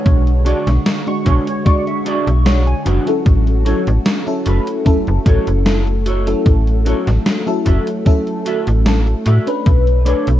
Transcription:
Already playing: D3 G#3 D4 F#4 G#4 C#5
0.06 B1, kick, closed hi-hat
0.27 closed hi-hat
0.45 G#3 D4 F#4 G#4 D5 C#6, closed hi-hat
0.67 B1, snare, closed hi-hat
0.86 snare, closed hi-hat
1.06 G#3 D4 F#4 C#6, closed hi-hat
1.25 B1 D4 F#4 G#4 B4 C#5, kick, closed hi-hat
1.47 C#5, closed hi-hat
1.65 G#3 D4 F#4 D5 C#6, kick, closed hi-hat
1.87 E5, closed hi-hat
2.05 D4 F#4 G#4 D5 E5, closed hi-hat
2.27 B1, closed hi-hat
2.45 G#3 D4 F#4 C#5 F#5, snare, closed hi-hat
2.67 G#5, closed hi-hat
2.85 F#1 D4 F#4 G#4 B4 F#5, closed hi-hat
3.06 F#3 C#4 E4 A4, closed hi-hat
3.26 A1 A3, kick, closed hi-hat
3.47 closed hi-hat
3.65 F#3 C#4 E4 F#4 A4 C#5, closed hi-hat
3.87 A1, closed hi-hat
4.06 snare, closed hi-hat
4.26 F#3 C#4 E4 A4, closed hi-hat
4.45 F#1 F#4 A4 B4, closed hi-hat
4.67 closed hi-hat
4.85 F#1 F#3 C#4 E4 A4, kick, closed hi-hat
5.07 F#1, closed hi-hat
5.26 A1 F#4 A4 C#5, kick, closed hi-hat
5.47 F#1, closed hi-hat
5.65 F#3 C#4 E4 A4, snare, closed hi-hat
5.87 closed hi-hat
6.06 F#4 A4 C#5, closed hi-hat
6.26 F#3 C#4 E4 A4, closed hi-hat
6.46 A1, kick, closed hi-hat
6.67 closed hi-hat
6.85 F#3 C#4 E4 F#4 A4 C#5, closed hi-hat
7.07 A1, snare, closed hi-hat
7.26 snare, closed hi-hat
7.46 F#3 C#4 E4 A4, closed hi-hat
7.65 F#1 F#4 A4 E5, kick, closed hi-hat
7.87 closed hi-hat
8.05 F#3 C#4 E4 A4, kick, closed hi-hat
8.27 closed hi-hat
8.45 F#4 A4 E5, closed hi-hat
8.67 A1, closed hi-hat
8.85 F#3 C#4 E4 A4, snare, closed hi-hat
9.07 closed hi-hat
9.25 A2 F#4 A4 E5, closed hi-hat
9.46 A3 C#4 D4 B4, closed hi-hat
9.66 B1, kick, closed hi-hat
9.87 closed hi-hat
10.05 A3 D4 A4 B4 C#5, closed hi-hat
10.27 B1, closed hi-hat

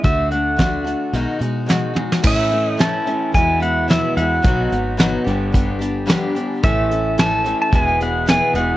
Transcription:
0.03 D2 D3 A3 D4 F#4 E5, kick, closed hi-hat
0.31 A3 D4 F#4 F#5, closed hi-hat
0.56 D3 A3 D4 F#4, kick, snare, closed hi-hat
0.84 A3 D4 F#4, closed hi-hat
1.13 B1 B2 D#3 G#3 D#4 F#4, closed hi-hat
1.39 B2 G#3 D#4 F#4, closed hi-hat
1.66 D#3 G#3 D#4 F#4, snare, closed hi-hat
1.94 G#3 D#4 F#4, high tom
2.12 snare
2.22 A2 E3 A3 C#4 E4, kick, crash
2.27 E5
2.51 A3 C#4 E4, closed hi-hat
2.67 D#5
2.78 A2 E3 A3 C#4 E4 A5, snare, closed hi-hat
3.06 A2 E3 A3 C#4 E4, closed hi-hat
3.32 E2 B2 E3 G#3 B3 E4 G#5, kick, closed hi-hat
3.60 E3 G#3 B3 E4 F#5, closed hi-hat
3.88 E2 B2 E3 G#3 B3 E4 E5, snare, closed hi-hat
4.17 E2 B2 G#3 B3 E4 F#5, closed hi-hat
4.21 E3
4.42 B1 B2 F#3 B3 D#4 F#4, kick, closed hi-hat
4.69 G#1 B3 D#4 F#4, closed hi-hat
4.97 B2 F#3 B3 D#4 F#4, snare, closed hi-hat
5.24 G1 G2 D3 G3 B3 D4 G4, closed hi-hat
5.29 G4
5.52 G3 B3 D4 G4, kick, closed hi-hat
5.79 G3 B3 D4 G4, closed hi-hat
6.06 G2 D3 G3 B3 D4 G4, closed hi-hat
6.10 snare
6.35 G3 B3 D4 G4, closed hi-hat
6.63 A1 A2 E3 A3 C#4 A4 E5, kick, closed hi-hat
6.91 A3 C#4 A4, closed hi-hat
7.18 A2 E3 A3 C#4 A4 A5, snare, closed hi-hat
7.44 A2 E3 C#4 A4, closed hi-hat
7.48 A3
7.62 A5
7.71 E1 E2 B2 E3 G#3 B3 E4, kick, closed hi-hat
7.75 G#4 G#5
8.00 E3 B3 E4 G#4 F#5, closed hi-hat
8.26 E2 B2 E3 B3 E4 G#4 G#5, snare, closed hi-hat
8.54 E1 E2 B2 G#3 B3 E4 G#4 F#5, closed hi-hat
8.58 E3

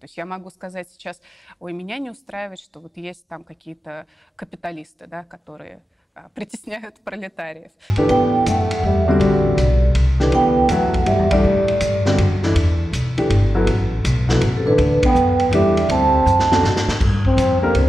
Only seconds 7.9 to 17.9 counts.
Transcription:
7.96 D3 E3 A3 D4 G4 B4, muted upright bass stroke, ride
8.09 A2 B3 G5, ride
8.46 F#2 A3, hi-hat pedal, ride
8.71 ride
8.83 E2 G3 E5
9.08 D3 G3 C4 F#4 D5
9.20 A1, ride
9.58 B1, hi-hat pedal, ride
9.95 C2, ride
10.20 D3 E3 A3 D4 G4 B4, snare
10.32 D2 B3 G5, ride
10.69 E2 F#3 A3 B3 E4 A4 F#5, hi-hat pedal, ride
10.94 kick, ride
11.06 G2 G3 E5, ride
11.19 E2
11.31 D2 E3 G3 A3 D4 A4 D5, kick, ride
11.44 A2
11.68 ride
11.80 G2, hi-hat pedal, ride
12.05 D3 G3 C4 F#4, snare
12.18 F#2, ride
12.43 E3 A3 D4 E4, snare
12.55 E2, ride
12.92 B1, hi-hat pedal, ride
13.17 E3 A3 D4 G4, muted upright bass stroke, ride
13.30 G1, ride
13.55 F#3 B3 E4 A4
13.67 A1, ride
14.05 B1, hi-hat pedal, ride
14.29 F#3 B3 E4 A4, snare
14.41 A1, ride
14.57 C3 A4
14.66 D3 E3 A3 D4 E4 B4
14.78 D2, ride
15.03 B3 G5, muted upright bass stroke, kick, ride
15.15 F#2, hi-hat pedal
15.39 ride
15.51 E2 E3 G3 A3 D4 G4 E5, ride
15.77 ride
15.89 D2 C4 A5, ride
16.26 F#2, hi-hat pedal
16.39 snare
16.52 A3 C4 D4 F#4, snare
16.63 A2, snare
16.76 snare
16.88 muted upright bass stroke, snare
17.00 G2, kick, crash
17.25 C4, kick
17.37 F2, hi-hat pedal, ride
17.62 A3 A#3 D4 G4 A#4
17.74 C#2 C4, ride

